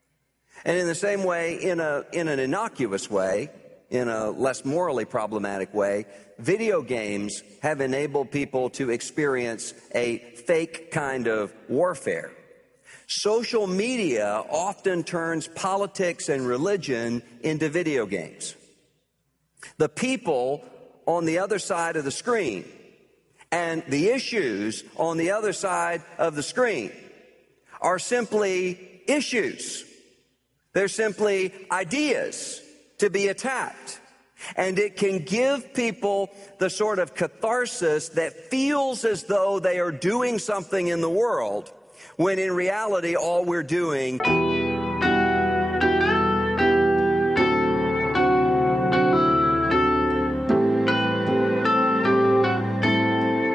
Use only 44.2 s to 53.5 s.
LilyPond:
<<
  \new Staff \with { instrumentName = "Lead electric guitar" } { \time 4/4 \key e \minor \tempo 4 = 77 b'4 fis'4 g'16 a'8. g'4 | a'4 fis'4 fis'16 e'8. a'8. r16 | r8 b'4 a'8 g'8 fis'8 a'4 | }
  \new Staff \with { instrumentName = "Upright piano" } { \time 4/4 \key e \minor <b e' g'>4 <g b e'>4 <b e' fis'>4 <b e' g'>4 | <c' d' fis'>4 <c' d' fis'>4 <c' d' fis'>4 <c' d' fis'>4 | <a c' g'>4 <a c' g'>4 <g a c'>4 <a c' e'>4 | }
  \new Staff \with { instrumentName = "Upright piano" } { \clef bass \time 4/4 \key e \minor <e, b,>1 | <d, a,>1 | <a, e>1 | }
  \new Staff \with { instrumentName = "Steel-string acoustic guitar" } { \time 4/4 \key e \minor e,4 <g b e'>4 b4 g8 b8 | d4 <a c' fis'>4 c'4 a8 c'8 | a,4 <g c'>4 c'4 g8 c'8 | }
  \new Staff \with { instrumentName = "String section" } { \clef bass \time 4/4 \key e \minor <e, b, g>1 | <d, c fis>1 | <a, g c'>1 | }
>>